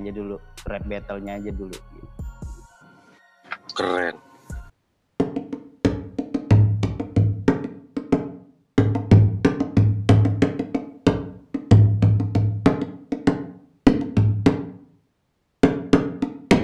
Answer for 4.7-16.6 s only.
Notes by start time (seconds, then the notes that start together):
5.20 kendang high
5.36 kendang slap
5.53 kendang slap
5.85 kendang high, kendang low
6.19 kendang slap
6.34 kendang slap
6.51 kendang slap, kendang low
6.83 kendang slap, kendang low
7.00 kendang slap
7.16 kendang slap, kendang low
7.48 kendang slap, kendang high
7.64 kendang slap
7.97 kendang slap
8.12 kendang slap, kendang high
8.78 kendang slap, kendang high, kendang low
8.95 kendang slap
9.11 kendang slap, kendang low
9.45 kendang slap, kendang high
9.60 kendang slap
9.77 kendang slap, kendang low
10.09 kendang slap, kendang high, kendang low
10.25 kendang slap
10.42 kendang high
10.59 kendang slap
10.75 kendang slap
11.07 kendang high, kendang low
11.54 kendang slap
11.71 kendang slap, kendang low
12.02 kendang slap, kendang low
12.20 kendang slap
12.35 kendang slap, kendang low
12.66 kendang slap, kendang high
12.81 kendang slap
13.12 kendang slap
13.27 kendang slap, kendang high
13.87 kendang slap, kendang high, kendang low
14.01 kendang slap
14.17 kendang slap, kendang low
14.46 kendang slap, kendang high
15.63 kendang slap, kendang high
15.93 kendang slap, kendang high
16.22 kendang slap
16.51 kendang low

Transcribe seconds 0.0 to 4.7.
aja dulu rap battle-nya aja dulu Keren.